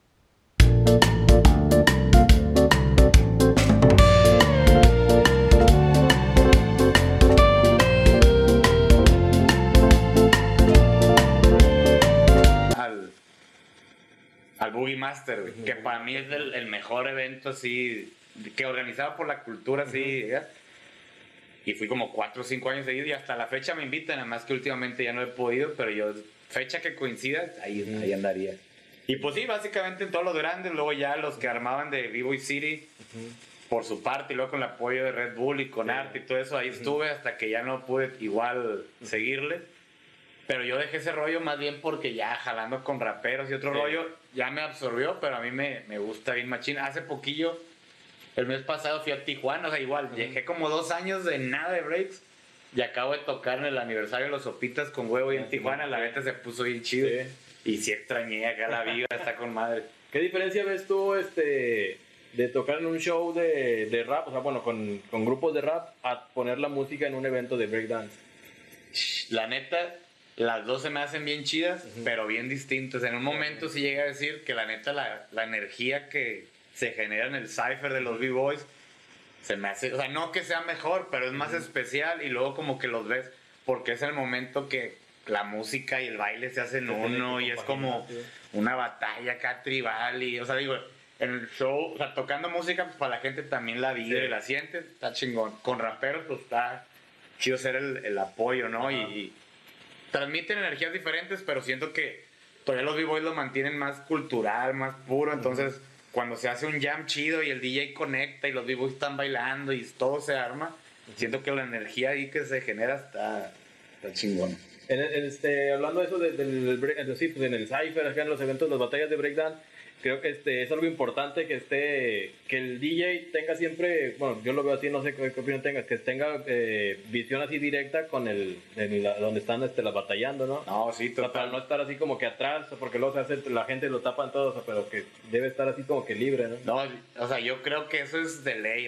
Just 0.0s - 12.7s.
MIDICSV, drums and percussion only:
0, 0, Header, 1, 2, 480
1, 0, Start_track
1, 0, Key_signature, -2, "major"
1, 0, Tempo, 423131
1, 676, Time_signature, 4, 2, 24, 8
1, 14448, End_track
2, 0, Start_track
2, 0, Title_t, "Drums"
2, 678, Note_on_c, 9, 42, 78
2, 679, Note_on_c, 9, 36, 92
2, 792, Note_off_c, 9, 42, 0
2, 793, Note_off_c, 9, 36, 0
2, 986, Note_on_c, 9, 42, 71
2, 1099, Note_off_c, 9, 42, 0
2, 1155, Note_on_c, 9, 42, 79
2, 1160, Note_on_c, 9, 37, 93
2, 1269, Note_off_c, 9, 42, 0
2, 1273, Note_off_c, 9, 37, 0
2, 1459, Note_on_c, 9, 36, 77
2, 1460, Note_on_c, 9, 37, 28
2, 1462, Note_on_c, 9, 42, 64
2, 1572, Note_off_c, 9, 36, 0
2, 1573, Note_off_c, 9, 37, 0
2, 1576, Note_off_c, 9, 42, 0
2, 1643, Note_on_c, 9, 36, 107
2, 1647, Note_on_c, 9, 42, 74
2, 1757, Note_off_c, 9, 36, 0
2, 1760, Note_off_c, 9, 42, 0
2, 1942, Note_on_c, 9, 42, 66
2, 2055, Note_off_c, 9, 42, 0
2, 2123, Note_on_c, 9, 42, 83
2, 2125, Note_on_c, 9, 37, 91
2, 2236, Note_off_c, 9, 42, 0
2, 2239, Note_off_c, 9, 37, 0
2, 2416, Note_on_c, 9, 36, 83
2, 2425, Note_on_c, 9, 42, 62
2, 2530, Note_off_c, 9, 36, 0
2, 2538, Note_off_c, 9, 42, 0
2, 2602, Note_on_c, 9, 36, 84
2, 2605, Note_on_c, 9, 42, 73
2, 2715, Note_off_c, 9, 36, 0
2, 2718, Note_off_c, 9, 42, 0
2, 2909, Note_on_c, 9, 42, 74
2, 3022, Note_off_c, 9, 42, 0
2, 3074, Note_on_c, 9, 42, 70
2, 3079, Note_on_c, 9, 37, 93
2, 3188, Note_off_c, 9, 42, 0
2, 3192, Note_off_c, 9, 37, 0
2, 3379, Note_on_c, 9, 36, 81
2, 3382, Note_on_c, 9, 42, 65
2, 3493, Note_off_c, 9, 36, 0
2, 3496, Note_off_c, 9, 42, 0
2, 3558, Note_on_c, 9, 42, 71
2, 3562, Note_on_c, 9, 36, 117
2, 3672, Note_off_c, 9, 42, 0
2, 3675, Note_off_c, 9, 36, 0
2, 3858, Note_on_c, 9, 42, 67
2, 3971, Note_off_c, 9, 42, 0
2, 4045, Note_on_c, 9, 38, 45
2, 4158, Note_off_c, 9, 38, 0
2, 4190, Note_on_c, 9, 48, 58
2, 4303, Note_off_c, 9, 48, 0
2, 4337, Note_on_c, 9, 45, 69
2, 4426, Note_on_c, 9, 43, 69
2, 4451, Note_off_c, 9, 45, 0
2, 4517, Note_on_c, 9, 49, 75
2, 4519, Note_on_c, 9, 36, 86
2, 4539, Note_off_c, 9, 43, 0
2, 4631, Note_off_c, 9, 49, 0
2, 4633, Note_off_c, 9, 36, 0
2, 4823, Note_on_c, 9, 42, 69
2, 4937, Note_off_c, 9, 42, 0
2, 4993, Note_on_c, 9, 42, 71
2, 4998, Note_on_c, 9, 37, 107
2, 5107, Note_off_c, 9, 42, 0
2, 5111, Note_off_c, 9, 37, 0
2, 5298, Note_on_c, 9, 36, 79
2, 5299, Note_on_c, 9, 42, 63
2, 5411, Note_off_c, 9, 36, 0
2, 5413, Note_off_c, 9, 42, 0
2, 5483, Note_on_c, 9, 36, 101
2, 5483, Note_on_c, 9, 42, 73
2, 5596, Note_off_c, 9, 36, 0
2, 5596, Note_off_c, 9, 42, 0
2, 5779, Note_on_c, 9, 42, 64
2, 5892, Note_off_c, 9, 42, 0
2, 5959, Note_on_c, 9, 42, 73
2, 5961, Note_on_c, 9, 37, 94
2, 6072, Note_off_c, 9, 42, 0
2, 6075, Note_off_c, 9, 37, 0
2, 6255, Note_on_c, 9, 36, 85
2, 6259, Note_on_c, 9, 42, 54
2, 6355, Note_on_c, 9, 37, 30
2, 6369, Note_off_c, 9, 36, 0
2, 6372, Note_off_c, 9, 42, 0
2, 6440, Note_on_c, 9, 42, 79
2, 6442, Note_on_c, 9, 36, 85
2, 6468, Note_off_c, 9, 37, 0
2, 6554, Note_off_c, 9, 42, 0
2, 6556, Note_off_c, 9, 36, 0
2, 6743, Note_on_c, 9, 42, 70
2, 6856, Note_off_c, 9, 42, 0
2, 6916, Note_on_c, 9, 42, 76
2, 6921, Note_on_c, 9, 37, 101
2, 7030, Note_off_c, 9, 42, 0
2, 7034, Note_off_c, 9, 37, 0
2, 7222, Note_on_c, 9, 37, 30
2, 7224, Note_on_c, 9, 36, 70
2, 7225, Note_on_c, 9, 42, 67
2, 7336, Note_off_c, 9, 37, 0
2, 7337, Note_off_c, 9, 36, 0
2, 7338, Note_off_c, 9, 42, 0
2, 7404, Note_on_c, 9, 42, 70
2, 7407, Note_on_c, 9, 36, 111
2, 7517, Note_off_c, 9, 42, 0
2, 7520, Note_off_c, 9, 36, 0
2, 7698, Note_on_c, 9, 42, 68
2, 7811, Note_off_c, 9, 42, 0
2, 7882, Note_on_c, 9, 42, 75
2, 7885, Note_on_c, 9, 37, 92
2, 7996, Note_off_c, 9, 42, 0
2, 7999, Note_off_c, 9, 37, 0
2, 8180, Note_on_c, 9, 36, 81
2, 8189, Note_on_c, 9, 42, 64
2, 8287, Note_on_c, 9, 37, 32
2, 8294, Note_off_c, 9, 36, 0
2, 8302, Note_off_c, 9, 42, 0
2, 8367, Note_on_c, 9, 36, 87
2, 8369, Note_on_c, 9, 42, 73
2, 8401, Note_off_c, 9, 37, 0
2, 8480, Note_off_c, 9, 36, 0
2, 8483, Note_off_c, 9, 42, 0
2, 8673, Note_on_c, 9, 42, 73
2, 8786, Note_off_c, 9, 42, 0
2, 8844, Note_on_c, 9, 42, 76
2, 8849, Note_on_c, 9, 37, 95
2, 8958, Note_off_c, 9, 42, 0
2, 8962, Note_off_c, 9, 37, 0
2, 9144, Note_on_c, 9, 36, 76
2, 9150, Note_on_c, 9, 42, 71
2, 9258, Note_off_c, 9, 36, 0
2, 9263, Note_off_c, 9, 42, 0
2, 9327, Note_on_c, 9, 36, 110
2, 9327, Note_on_c, 9, 42, 70
2, 9441, Note_off_c, 9, 36, 0
2, 9441, Note_off_c, 9, 42, 0
2, 9621, Note_on_c, 9, 42, 64
2, 9734, Note_off_c, 9, 42, 0
2, 9802, Note_on_c, 9, 42, 74
2, 9804, Note_on_c, 9, 37, 86
2, 9915, Note_off_c, 9, 42, 0
2, 9918, Note_off_c, 9, 37, 0
2, 10098, Note_on_c, 9, 36, 82
2, 10104, Note_on_c, 9, 42, 54
2, 10211, Note_off_c, 9, 36, 0
2, 10218, Note_off_c, 9, 42, 0
2, 10283, Note_on_c, 9, 36, 87
2, 10285, Note_on_c, 9, 42, 83
2, 10397, Note_off_c, 9, 36, 0
2, 10398, Note_off_c, 9, 42, 0
2, 10584, Note_on_c, 9, 42, 73
2, 10697, Note_off_c, 9, 42, 0
2, 10761, Note_on_c, 9, 42, 72
2, 10766, Note_on_c, 9, 37, 93
2, 10875, Note_off_c, 9, 42, 0
2, 10880, Note_off_c, 9, 37, 0
2, 11059, Note_on_c, 9, 36, 83
2, 11062, Note_on_c, 9, 42, 64
2, 11172, Note_off_c, 9, 36, 0
2, 11175, Note_off_c, 9, 42, 0
2, 11239, Note_on_c, 9, 42, 73
2, 11240, Note_on_c, 9, 36, 105
2, 11353, Note_off_c, 9, 42, 0
2, 11354, Note_off_c, 9, 36, 0
2, 11532, Note_on_c, 9, 42, 68
2, 11646, Note_off_c, 9, 42, 0
2, 11715, Note_on_c, 9, 42, 78
2, 11718, Note_on_c, 9, 37, 97
2, 11829, Note_off_c, 9, 42, 0
2, 11832, Note_off_c, 9, 37, 0
2, 12009, Note_on_c, 9, 36, 74
2, 12015, Note_on_c, 9, 42, 51
2, 12112, Note_on_c, 9, 37, 32
2, 12123, Note_off_c, 9, 36, 0
2, 12128, Note_off_c, 9, 42, 0
2, 12190, Note_on_c, 9, 42, 71
2, 12194, Note_on_c, 9, 36, 90
2, 12225, Note_off_c, 9, 37, 0
2, 12304, Note_off_c, 9, 42, 0
2, 12308, Note_off_c, 9, 36, 0
2, 12498, Note_on_c, 9, 42, 76
2, 12612, Note_off_c, 9, 42, 0
2, 12672, Note_on_c, 9, 42, 77
2, 12676, Note_on_c, 9, 37, 103
2, 12785, Note_off_c, 9, 42, 0
2, 12790, Note_off_c, 9, 37, 0
2, 12973, Note_on_c, 9, 36, 82
2, 12975, Note_on_c, 9, 37, 26
2, 12978, Note_on_c, 9, 42, 73
2, 13087, Note_off_c, 9, 36, 0
2, 13088, Note_off_c, 9, 37, 0
2, 13091, Note_off_c, 9, 42, 0
2, 13156, Note_on_c, 9, 36, 99
2, 13159, Note_on_c, 9, 42, 74
2, 13270, Note_off_c, 9, 36, 0
2, 13272, Note_off_c, 9, 42, 0
2, 13455, Note_on_c, 9, 42, 61
2, 13569, Note_off_c, 9, 42, 0
2, 13631, Note_on_c, 9, 42, 87
2, 13634, Note_on_c, 9, 37, 90
2, 13745, Note_off_c, 9, 42, 0
2, 13747, Note_off_c, 9, 37, 0
2, 13927, Note_on_c, 9, 36, 79
2, 13935, Note_on_c, 9, 42, 54
2, 14031, Note_on_c, 9, 37, 33
2, 14040, Note_off_c, 9, 36, 0
2, 14048, Note_off_c, 9, 42, 0
2, 14113, Note_on_c, 9, 36, 95
2, 14117, Note_on_c, 9, 42, 87
2, 14145, Note_off_c, 9, 37, 0
2, 14227, Note_off_c, 9, 36, 0
2, 14230, Note_off_c, 9, 42, 0
2, 14448, End_track
0, 0, End_of_file